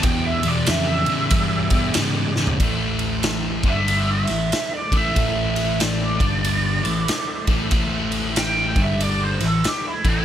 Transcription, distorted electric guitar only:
X:1
M:4/4
L:1/8
Q:"Swing" 1/4=94
K:Am
V:1 name="Distorted electric guitar" clef=bass
[E,,B,,] [E,,B,,] [E,,^C,] [E,,C,] [E,,B,,] [E,,B,,] [E,,C,] [E,,C,] | [A,,E,A,]3 [G,,D,G,]2 [A,,E,] z [A,,E,A,] | [A,,E,A,]3 [G,,D,G,]2 [A,,E,] z [A,,E,A,] | [A,,E,A,]3 [G,,D,G,]2 [A,,E,] z [A,,E,A,] |]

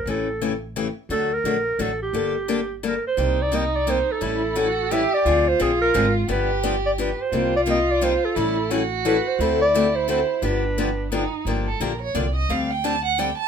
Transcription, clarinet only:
X:1
M:3/4
L:1/8
Q:"Swing" 1/4=174
K:Gm
V:1 name="Clarinet"
A3 z3 | A B3 A G- | G4 B c- | [K:Gphr] c d e d c =A- |
=A4 =e d- | d c A B2 z | =B2 z d B c- | c d e d c =A- |
=A2 z2 =B c- | c d2 c c2 | =B4 z2 | [K:Gm] z6 |
z6 |]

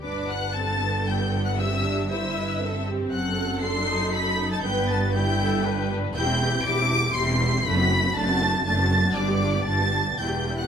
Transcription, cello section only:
X:1
M:3/4
L:1/8
Q:1/4=118
K:G
V:1 name="Cello section" clef=bass
G,,6- | G,,6 | F,,6 | G,,6 |
E,,2 E,,2 E,,2 | F,,2 F,,2 F,,2 | G,,2 G,,2 E,,2 |]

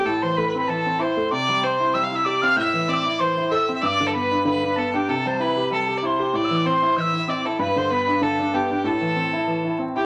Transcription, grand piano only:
X:1
M:4/4
L:1/8
Q:"Swing" 1/4=191
K:Am
V:1 name="Grand piano"
A,, E, A, C E, C E A, | C, G, C E G, E G C | A,, E, C E E, E A C | G,, D, B, D D, D B, D |
C, G, E G G, G E G | A,, E, C E E, E C E | G,, D, B, D D, D B, D | A,, E, C E E, E C E |]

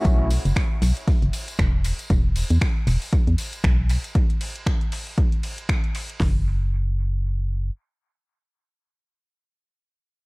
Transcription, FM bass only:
X:1
M:4/4
L:1/16
Q:"Swing 16ths" 1/4=117
K:Emix
V:1 name="FM bass" clef=bass
B,,,3 F,,, z2 B,,, z2 F,,, z2 E,,,3 z | E,,,3 E,, z2 E,,, z2 E,, z2 B,,,3 z | z16 | F,,,12 z4 |
z16 |]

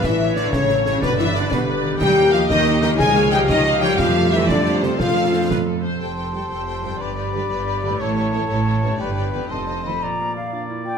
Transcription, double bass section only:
X:1
M:6/8
L:1/8
Q:3/8=121
K:Flyd
V:1 name="Double bass section" clef=bass
A,,,3 A,,,3 | G,,,3 G,,,3 | _E,,6 | _D,,6 |
F,,6- | F,,4- F,, z | F,,,3 F,,,3 | G,,,3 G,,,3 |
A,,,3 A,,,3 | G,,,3 F,,,3 | [K:Bblyd] z6 |]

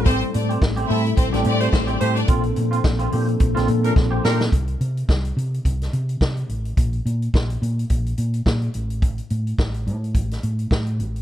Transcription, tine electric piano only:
X:1
M:4/4
L:1/16
Q:"Swing 16ths" 1/4=107
K:Gdor
V:1 name="Tine electric piano"
[G,A,CEA]4 z2 [G,A,CEA]2 z [G,A,CEA]4- [G,A,CEA] z2 | [F,B,CDA]4 z2 [F,B,CDA]2 z [F,B,CDA]4- [F,B,CDA] z2 | z16 | z16 |
z16 |]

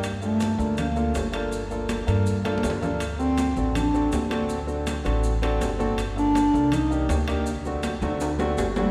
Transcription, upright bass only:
X:1
M:4/4
L:1/8
Q:1/4=162
K:Gm
V:1 name="Upright bass" clef=bass
G,,3 D,,3 G,,,2- | G,,,3 G,,3 D,,2- | D,,3 A,,,3 D,,2- | D,,3 A,,,3 G,,,2- |
G,,,3 C,,3 D,,2- | D,,3 D,,3 G,,,2 |]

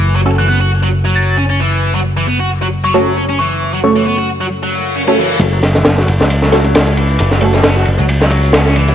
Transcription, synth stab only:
X:1
M:4/4
L:1/16
Q:"Swing 16ths" 1/4=134
K:F#m
V:1 name="Synth stab"
z2 [A,CFA]12- [A,CFA]2- | [A,CFA]8- [A,CFA]2 [A,CFA] z4 z | z2 [A,CFA]8- [A,CFA]3 [A,CFA] z2 | z8 z2 [A,CFA] z4 z |
z2 [A,CFA]12- [A,CFA]2 |]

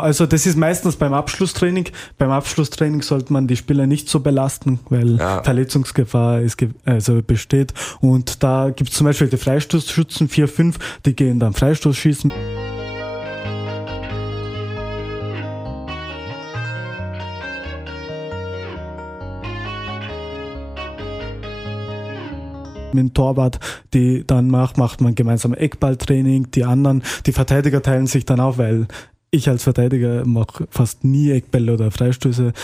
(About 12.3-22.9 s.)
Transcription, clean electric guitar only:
X:1
M:4/4
L:1/16
Q:1/4=135
K:Abmix
V:1 name="Clean electric guitar"
A,,2 C2 A,2 E2 E,2 C2 E2 C2 | A,,2 B, C A,2 E2 E,2 C2 E2 C2 | E,2 D2 D E A B G,2 E2 B2 D2 | E,2 D2 E2 B2 G,2 E2 B2 D2 |
A,,2 A,2 D2 E2 D,2 D2 E2 A,2 | A,,2 A,2 D2 E2 D,2 D2 D E A,2 |]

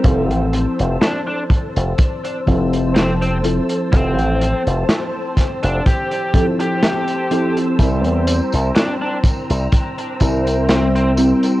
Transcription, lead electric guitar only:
X:1
M:4/4
L:1/16
Q:"Swing 16ths" 1/4=62
K:F
V:1 name="Lead electric guitar"
z4 D D z6 C C z2 | C3 z4 D G2 z G4 z | z4 D D z6 C C z2 |]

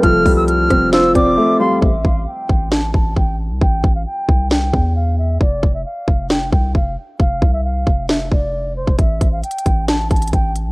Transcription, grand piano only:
X:1
M:4/4
L:1/8
Q:1/4=134
K:Am
V:1 name="Grand piano"
[F,G,A,CF] G,2 C F C A, G, | z8 | z8 | z8 |
z8 | z8 |]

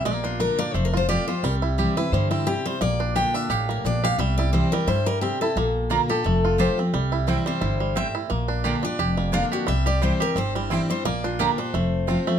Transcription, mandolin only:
X:1
M:4/4
L:1/16
Q:"Swing" 1/4=175
K:Cmix
V:1 name="Mandolin"
z16 | z16 | z16 | z16 |
z4 [B,Fdb] z6 z [CFca] z3 | z4 [CEcg] z6 z [CEcg] z3 | z4 [B,Fdb] z6 z [B,Fdb] z3 | z4 [CEcg] z6 z [CEcg] z3 |
z4 [B,Fdb] z6 z [CFca] z3 |]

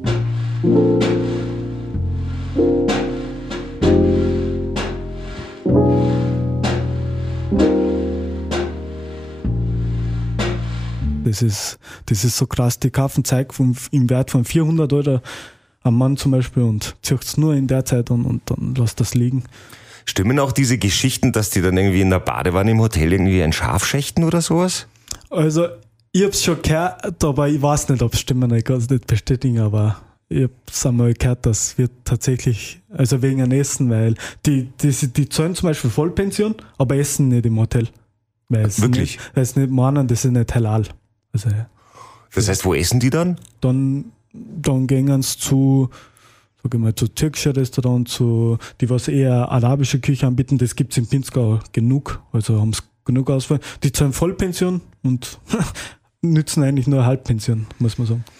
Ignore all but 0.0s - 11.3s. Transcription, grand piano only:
X:1
M:4/4
L:1/8
Q:"Swing" 1/4=64
K:Bb
V:1 name="Grand piano"
z [F,B,CDA]4 [CDFB]3 | [F,_A,CEG]4 [^F,=B,D=E^G]4 | [G,CEFB]8 |]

